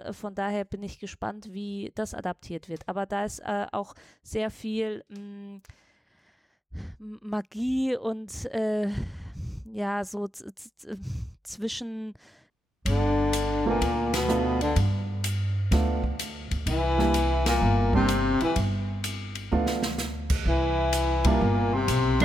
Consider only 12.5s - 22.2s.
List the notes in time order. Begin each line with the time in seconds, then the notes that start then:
12.85 G1 D3 D4, kick, ride
13.33 hi-hat pedal, ride
13.66 A#2 A3 A#3 B3 D4 F4
13.81 D2, kick, ride
14.14 B2 B3, snare, ride
14.28 A3 B3 D4 F4, hi-hat pedal
14.61 D3 D4, ride
14.76 G2, kick, ride
15.24 hi-hat pedal, ride
15.71 D2 A3 B3 D4 F4, kick, snare, ride
16.04 kick
16.19 hi-hat pedal, ride
16.51 D2, ride
16.66 C2 E3 E4, kick, ride
16.98 G3 A#3 D4 E4, snare
17.14 hi-hat pedal, ride
17.46 A#2 A#3, snare, ride
17.62 G1
17.93 C3 G3 A#3 C4 D4 G4, kick
18.08 hi-hat pedal, ride
18.41 E3 E4, muted upright bass stroke, ride
18.56 G1, kick, ride
19.04 hi-hat pedal, ride
19.35 ride
19.51 D2 A3 B3 D4 F4
19.66 snare
19.82 snare
19.98 snare, hi-hat pedal
20.30 kick, crash
20.45 C2 E3 E4, kick
20.93 hi-hat pedal, ride
21.24 A#2 G3 A#3 D4 E4, kick, ride
21.41 G1
21.73 C3 C4
21.88 B1, hi-hat pedal, ride
22.20 G3 A#3 D4, ride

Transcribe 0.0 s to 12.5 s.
Äh, Von daher bin ich gespannt, wie das adaptiert wird. Aber da ist äh, auch sehr viel mh, Magie und äh, ja, so zwischen